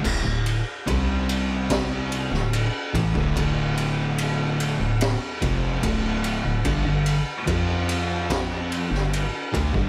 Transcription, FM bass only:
X:1
M:4/4
L:1/16
Q:1/4=73
K:Dm
V:1 name="FM bass" clef=bass
D,,, D,,,2 z C,,6- C,, D,,,2 z A,,, D,,,- | D,,,6- D,,, D,,,2 z F,,,2 D,,,3 D,,, | G,,, G,,,2 z F,,6- F,, G,,,2 z D,, G,,, |]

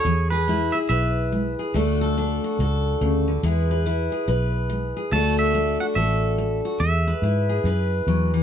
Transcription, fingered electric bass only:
X:1
M:4/4
L:1/8
Q:"Swing" 1/4=142
K:Emix
V:1 name="Fingered electric bass" clef=bass
E,,4 B,,,4 | D,,4 C,,2 D,,2 | E,,4 B,,,4 | D,,4 A,,,4 |
E,,2 G,,2 F,,2 E,,2 |]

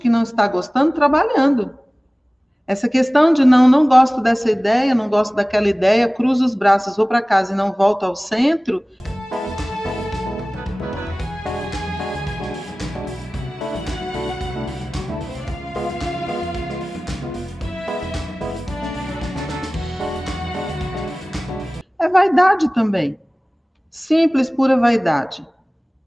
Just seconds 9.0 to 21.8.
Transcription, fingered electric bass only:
X:1
M:4/4
L:1/16
Q:1/4=112
K:Emix
V:1 name="Fingered electric bass" clef=bass
F,,, z2 E,,,2 z F,,,2 B,,,2 B,,,2 z C,, E,,, ^D,,, | E,,,2 E,,,2 E,,2 z D,, B,,,2 z2 B,,,2 B,,,2 | =C,, z2 A,,,2 z B,,,2 C,,2 C,,2 z D,, B,,, C,, | C,,2 C,,2 C,2 z ^E,, C,,2 z2 C,,2 ^E,,,2 |
F,,, z2 E,,,2 z F,,,2 B,,,2 B,,,2 z D,, D,, ^D,, | E,,,2 E,,,2 E,,2 z D,, B,,,2 z2 B,,,2 B,,,2 |]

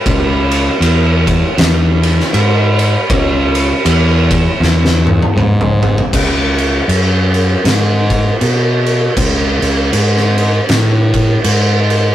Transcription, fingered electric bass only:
X:1
M:4/4
L:1/8
Q:"Swing" 1/4=79
K:C#m
V:1 name="Fingered electric bass" clef=bass
C,,2 E,,2 E,,2 G,,2 | C,,2 E,,2 E,,2 G,,2 | C,,2 F,,2 G,,2 B,,2 | C,, C,, G,,2 A,,2 G,,2 |]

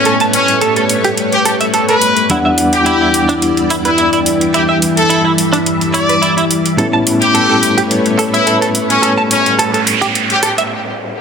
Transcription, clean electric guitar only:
X:1
M:4/4
L:1/16
Q:"Swing 16ths" 1/4=107
K:Amix
V:1 name="Clean electric guitar"
A a z2 A A z G z2 A e A A z2 | E e z2 E E z D z2 E B E E z2 | E e z2 E E z D z2 E B E E z2 | A a z2 A A z G z2 A e A A z2 |
A a z2 A A z G z2 A e z4 |]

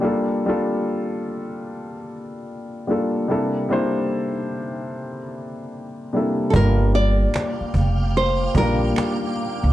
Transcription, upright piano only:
X:1
M:4/4
L:1/16
Q:"Swing 16ths" 1/4=74
K:Gdor
V:1 name="Upright piano"
[G,B,DFA]2 [G,B,DFA]6- [G,B,DFA] z4 z [G,B,DFA]2 | [C,G,B,DEA]2 [C,G,B,DEc]6- [C,G,B,DEc] z4 z [C,G,B,DEA]2 | [G,B,DFB]6- [G,B,DFB] z3 [G,B,DFB]6 |]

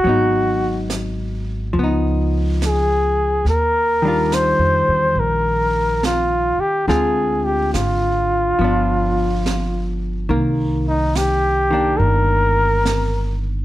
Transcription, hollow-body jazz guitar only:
X:1
M:4/4
L:1/8
Q:"Swing" 1/4=70
K:Cm
V:1 name="Hollow-body jazz guitar"
[_G,_CE]4 [F,CE]4 | z [E,G,DF]6- [E,G,DF] | [D,A,CF]4 [F,=B,D]4 | [E,B,]3 [E,B,D]4- [E,B,D] |]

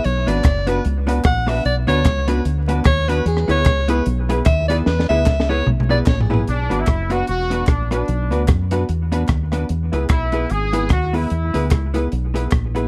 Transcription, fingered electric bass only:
X:1
M:4/4
L:1/8
Q:"Swing" 1/4=149
K:Bdor
V:1 name="Fingered electric bass" clef=bass
B,,, G,,, F,,,2 C,,2 ^A,,,2 | B,,, D,, C,,2 D,,2 ^D,,2 | E,, D,, C,,2 B,,,2 ^D,,2 | E,, D,, C,,2 B,,,2 ^A,,,2 |
B,,, G,,, F,,,2 E,,,2 ^A,,,2 | B,,, D,, F,,2 E,,2 ^D,,2 | E,, C,, B,,,2 G,,,2 ^D,,2 | E,, D,, C,,2 B,,,2 ^A,,,2 |]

